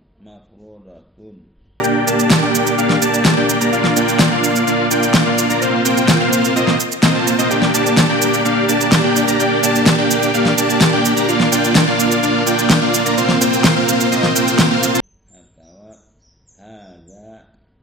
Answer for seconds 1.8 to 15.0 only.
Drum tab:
SH |x-xxx-xxx-xxx-xx|x-xxx-xxx-xxx-xx|x-xxx-xxx-xxx-xx|x-xxx-xxx-xxx-xx|
SD |----o----o--o---|-o--o-------o---|----o----o--o---|-o--o-------o---|

SH |x-xxx-xxx-xxx-xx|x-xxx-xxx-xxx-xx|x-xxx-xxx-xxx-xx|
SD |----o----o--o---|-o--o-------o---|-o--o----o--o---|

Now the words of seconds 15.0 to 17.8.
atau hada